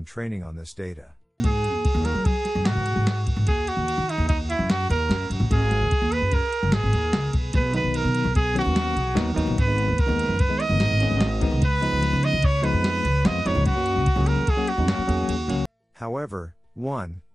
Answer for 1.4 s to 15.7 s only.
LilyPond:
<<
  \new Staff \with { instrumentName = "Trumpet" } { \time 5/4 \key gis \minor \tempo 4 = 147 gis'4. ais'8 gis'4 fis'4. r8 | gis'8 fis'4 dis'8 dis'8 e'8 fis'8 ais'4 r8 | gis'4. b'8 ais'4 gis'4. r8 | b'8 b'8 ais'4 gis'8 fis'2 r8 |
b'4 ais'4 b'8 dis''2 r8 | b'4. dis''8 cis''8 b'4. dis''8 cis''8 | fis'4. ais'8 gis'8 fis'2 r8 | }
  \new Staff \with { instrumentName = "Tine electric piano" } { \time 5/4 \key gis \minor r1 r4 | r1 r4 | r1 r4 | r8 <dis fis b dis'>4~ <dis fis b dis'>16 r8. <dis fis b cis'>4 r8 <dis fis b dis'>16 r16 <dis fis b dis'>8 |
r16 <dis gis b dis'>8. r16 <dis gis b dis'>8. r16 <dis gis b dis'>16 r16 <dis gis b dis'>16 <dis gis b dis'>16 r16 <dis gis b cis'>8. r16 <dis gis b dis'>8 | r8 <eis gis b dis'>4~ <eis gis b dis'>16 r8. <eis gis b dis'>4 r8 <eis gis b eis'>16 r16 <eis gis b dis'>8 | r16 <fis ais cis' fis'>8. r16 <fis ais cis' gis'>8. r16 <fis ais cis' fis'>16 r16 <fis ais cis' dis'>16 <fis ais cis' fis'>16 r16 <fis ais cis' gis'>8. r16 <fis ais cis' fis'>8 | }
  \new Staff \with { instrumentName = "Upright bass" } { \clef bass \time 5/4 \key gis \minor gis,8. dis,16 r16 dis,8 fis8 r8 fis,16 gis,16 gis,8 gis,4 gis,16 | dis,8. dis,8 dis8 dis,4 fis,8. dis,8 fis,8 fis,16 ais,,16 | gis,,8. dis,16 r16 dis,8 fis,8 r8 fis,,16 gis,,16 gis,,16 dis,8 cis,8 b,,8 | b,,8. b,,8 b,8 b,,4 dis,8. b,,8 dis,8 dis,16 ais,,16 |
gis,,8. dis,16 r16 dis,8 fis,8 r8 fis,,16 gis,,16 gis,,8 gis,,4 c,16 | cis,8. cis,8 cis8 cis,4 eis,8. cis,8 eis,8 eis,16 cis,16 | fis,8. cis,16 r16 cis,8 dis8 r8 dis,16 fis,16 fis,16 e,8 dis,8 cis,8 | }
  \new DrumStaff \with { instrumentName = "Drums" } \drummode { \time 5/4 <bd cymr>8 cymr8 <bd cymr>8 <cymr sn>8 <bd cymr>8 <cymr sn>8 <cymr sn>8 cymr8 <cymr sn>8 <bd cymr>8 | <bd cymr>8 cymr8 cymr8 cymr8 <bd cymr sn>8 cymr8 <cymr sn>8 cymr8 <cymr sn>8 cymr8 | <bd cymr>8 <cymr sn>8 <bd cymr>8 cymr8 <bd cymr>8 cymr8 <cymr sn>8 <cymr sn>8 <cymr sn>8 <bd cymr>8 | <bd cymr>8 cymr8 cymr8 cymr8 <bd cymr sn>8 cymr8 <cymr sn>8 cymr8 <cymr sn>8 cymr8 |
<bd cymr>8 cymr8 <bd cymr>8 cymr8 <bd cymr>8 cymr8 <cymr sn>8 cymr8 <cymr sn>8 <bd cymr>8 | <bd cymr>8 cymr8 <cymr sn>8 cymr8 <bd cymr>8 cymr8 <cymr sn>8 cymr8 <cymr sn>8 cymr8 | <bd cymr>8 cymr8 <bd cymr>8 <cymr sn>8 <bd cymr>8 cymr8 <cymr sn>8 cymr8 cymr8 cymr8 | }
>>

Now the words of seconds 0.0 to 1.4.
and training on this data.